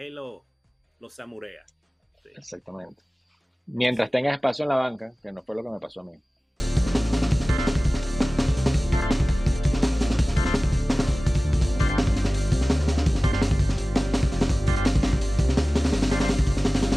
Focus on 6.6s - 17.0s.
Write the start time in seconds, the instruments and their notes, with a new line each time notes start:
Already playing: detuned saw bass D1, analog synth pad C4 F4 A4 D5
6.77 detuned saw bass F1, kick, open hi-hat
6.86 snare
6.95 detuned saw bass A1, snare, open hi-hat
7.04 snare
7.13 analog synth pad C4 F4 A4 D5, snare, open hi-hat
7.22 snare
7.31 detuned saw bass D1, analog synth pad C4 F4 A4 D5, kick, open hi-hat
7.40 snare
7.49 tonewheel organ A3 D4 F4 C5, kick, open hi-hat
7.58 tonewheel organ A3 D4 F4 C5, snare
7.67 snare, open hi-hat
7.75 kick
7.84 analog synth pad C4 F4 A4 D5, kick, open hi-hat
7.94 snare
8.03 detuned saw bass D1, open hi-hat
8.20 snare, open hi-hat
8.39 snare, open hi-hat
8.48 kick
8.57 detuned saw bass C2, snare, open hi-hat
8.66 snare, open hi-hat
8.74 detuned saw bass D1, analog synth pad C4 F4 A4 D5, kick, open hi-hat
8.92 tonewheel organ A3 D4 F4 C5, kick, open hi-hat
9.01 tonewheel organ A3 D4 F4 C5, closed hi-hat
9.10 snare, open hi-hat
9.20 kick
9.28 analog synth pad C4 F4 A4 D5, kick, open hi-hat
9.46 kick, open hi-hat
9.56 closed hi-hat
9.64 detuned saw bass F1, kick, open hi-hat
9.73 snare
9.82 detuned saw bass A1, snare, open hi-hat
9.91 snare
10.00 analog synth pad C4 F4 A4 D5, snare, open hi-hat
10.10 snare
10.19 detuned saw bass D1, analog synth pad C4 F4 A4 D5, kick, open hi-hat
10.28 snare
10.36 tonewheel organ A3 D4 F4 C5, kick, open hi-hat
10.45 tonewheel organ A3 D4 F4 C5, snare
10.54 snare, open hi-hat
10.63 kick
10.72 analog synth pad C4 F4 A4 D5, kick, open hi-hat
10.90 detuned saw bass D1, snare, open hi-hat
10.99 snare, open hi-hat
11.07 kick, open hi-hat
11.26 kick, open hi-hat
11.35 kick, open hi-hat
11.44 detuned saw bass D2
11.53 kick, open hi-hat
11.61 detuned saw bass G1, analog synth pad C4 F4 G4 D5, kick, open hi-hat
11.80 tonewheel organ G3 D4 F4 C5, kick, open hi-hat
11.89 tonewheel organ G3 D4 F4 C5, closed hi-hat
11.98 snare, open hi-hat
12.07 kick
12.16 analog synth pad C4 F4 G4 D5, snare, open hi-hat
12.25 snare
12.34 open hi-hat
12.52 detuned saw bass C2, kick, open hi-hat
12.61 snare
12.70 detuned saw bass D2, snare, open hi-hat
12.80 snare
12.88 analog synth pad C4 F4 G4 D5, snare, open hi-hat
12.97 snare
13.06 detuned saw bass G1, analog synth pad C4 F4 G4 D5, kick, open hi-hat
13.15 snare
13.24 tonewheel organ G3 D4 F4 C5, kick, open hi-hat
13.33 tonewheel organ G3 D4 F4 C5, snare
13.42 snare, open hi-hat
13.51 kick
13.59 analog synth pad C4 F4 G4 D5, kick, open hi-hat
13.69 snare
13.78 detuned saw bass G1, open hi-hat
13.96 snare, open hi-hat
14.14 snare, open hi-hat
14.23 kick
14.32 detuned saw bass F1, snare, open hi-hat
14.41 snare, open hi-hat
14.49 detuned saw bass G1, analog synth pad C4 F4 G4 D5, kick, open hi-hat
14.66 tonewheel organ G3 D4 F4 C5, kick, open hi-hat
14.76 tonewheel organ G3 D4 F4 C5, closed hi-hat
14.85 snare, open hi-hat
14.96 kick
15.03 analog synth pad C4 F4 G4 D5, snare, open hi-hat
15.13 kick
15.21 open hi-hat
15.39 detuned saw bass C2, kick, open hi-hat
15.49 snare
15.57 detuned saw bass D2, snare, open hi-hat
15.67 snare
15.75 analog synth pad C4 F4 G4 D5, snare, open hi-hat
15.84 snare, open hi-hat
15.92 detuned saw bass G1, analog synth pad C4 F4 G4 D5, snare, open hi-hat
16.02 snare, open hi-hat
16.11 tonewheel organ G3 D4 F4 C5, snare, open hi-hat
16.20 tonewheel organ G3 D4 F4 C5, snare, open hi-hat
16.29 snare, open hi-hat
16.39 kick
16.47 analog synth pad C4 F4 G4 D5, kick, open hi-hat
16.57 snare
16.65 detuned saw bass G1, snare, open hi-hat
16.74 snare, open hi-hat
16.83 analog synth pad C4 F4 G4 D5, snare, open hi-hat
16.92 snare, open hi-hat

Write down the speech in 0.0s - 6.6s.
y lo, lo samureas. Exactamente. Mientras tengas espacio en la banca, que no fue lo que me pasó a mí.